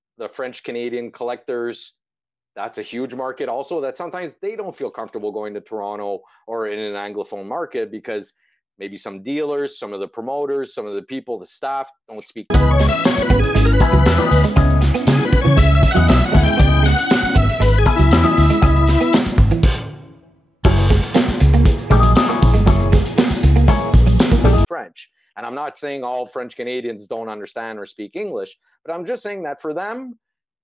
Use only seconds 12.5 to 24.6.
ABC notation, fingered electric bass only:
X:1
M:4/4
L:1/16
Q:1/4=118
K:C#dor
V:1 name="Fingered electric bass" clef=bass
C,,3 z3 G,,, z G,,,2 z C,, E,, z =D,, z | C,,3 z C, z2 C, C,,2 z E,, B,,, z =D,, z | C,,3 z3 G,,, z G,,,2 z C,, E,, z =D,, z | C,,3 z3 G,,, z8 z |
F,,,3 z3 C,,2 z2 A,,,2 z2 A,,, =G,,, | F,,,3 z3 C,,2 z2 A,,,2 z2 A,,, =G,,, |]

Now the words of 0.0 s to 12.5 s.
the French Canadian collectors. That's a huge market also that sometimes they don't feel comfortable going to Toronto or in an Anglophone market because maybe some dealers, some of the promoters, some of the people, the staff don't speak